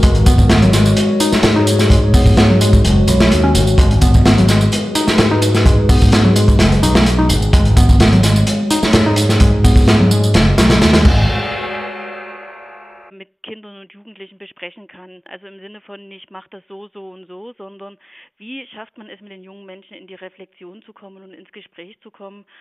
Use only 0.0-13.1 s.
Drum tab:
CC |----------------|----------------|----------------|----------------|
HH |xxx-xxx-x-x-x-x-|x-o-x-x-x-x-x-x-|xxx-xxx-x-x-x-x-|x-o-x-x-xxx-x-x-|
TB |x-xxx-xxx-xxx-xx|x-xxx-xxx-xxx-xx|x-xxx-xxx-xxx-xx|x-xxx-xxx-xxx-xx|
SD |----o-o----oo--o|----o------o----|----o-o----oo--o|----o---o--o----|
BD |o-oo------------|o-oo---o--------|o-oo------------|o-oo---o--------|

CC |----------------|--------------x-|----------------|
HH |xxx-xxx-x-x-x-x-|x-o-x---x-xxxx--|----------------|
TB |x-xxx-xxx-xxx-xx|x-xxx-xxx-xxx---|----------------|
SD |----o-o----oo--o|----o---o-oooo--|----------------|
BD |o-oo------------|o-oo----------o-|----------------|